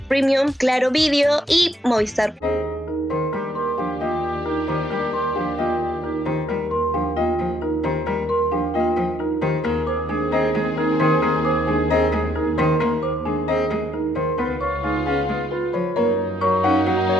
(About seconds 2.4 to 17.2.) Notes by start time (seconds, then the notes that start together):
Already playing: D#2
2.42 C4 G#4 D#5 A#5
2.87 D#4 A#4
3.10 D#3 A#4 C5 C6
3.33 D#2 G3 D4 G4 A#4
3.55 G4 A#4 C6
3.78 F3 D4 G4 F5
4.00 A#3 F4 G4 D#5 G5
4.23 G4
4.45 D#4 G4 A#4
4.68 D#3 G4 C5 A#5
4.90 G3 G4 A#4
5.13 G4 A#4 C6
5.35 F3 D4 G4 F5
5.58 A#3 F4 G4 D#5 G5
5.82 G4
6.03 D#4 G4 A#4
6.26 D#3 G4 C5 A#5
6.48 G3 A#4
6.71 A#4 C6
6.94 F3 D4 G4 F5
7.17 A#3 F4 D#5 G5
7.39 F3
7.61 D#4 A#4
7.84 D#3 G4 C5 A#5
8.06 G3 A#4
8.29 A#4 C6
8.52 F3 D4 G4 F5
8.74 A#3 F4 D#5 G5
8.96 F3
9.19 D#4 A#4
9.42 D#3 G4 C5 A#5
9.64 D#2 A#3 C4 G#4 A#4
9.87 G#4 C5 D6
10.09 G#3 D4 G#4 G#5
10.32 C4 G#4 D#5 A#5
10.55 G#3 G#4
10.77 D#4 G#4 A#4
11.00 D#3 G#4 A#4 C5 C6
11.22 A#3 G#4 A#4
11.45 G#4 C5 D6
11.67 G#3 D4 G#4 G#5
11.90 C4 G#4 D#5 A#5
12.12 G#3 G#4
12.35 D#4 G#4 A#4
12.58 D#3 A#4 C5 C6
12.80 A#3 A#4
13.03 C5 D6
13.25 G#3 D4 G#4 G#5
13.48 C4 G#4 D#5 A#5
13.71 G#3
13.93 D#4 A#4
14.15 D#3 A#4 C5 C6
14.38 C#2 B3 F4 B4
14.61 F4 C#5 C#6
14.83 G#3 D#4 F4 G#4 F5
15.05 C#4 F4 G#4 F5 G#5
15.28 G#3 F4
15.51 F4 B4
15.73 F3 B4 C#5 B5
15.96 F#2 A#3 D#4 A#4 C#5 A#5
16.41 F#3 A#4 C#5 C#6
16.63 C#4 D#4 F5 F#5
16.86 F#3 F#4 F#5
17.09 C#5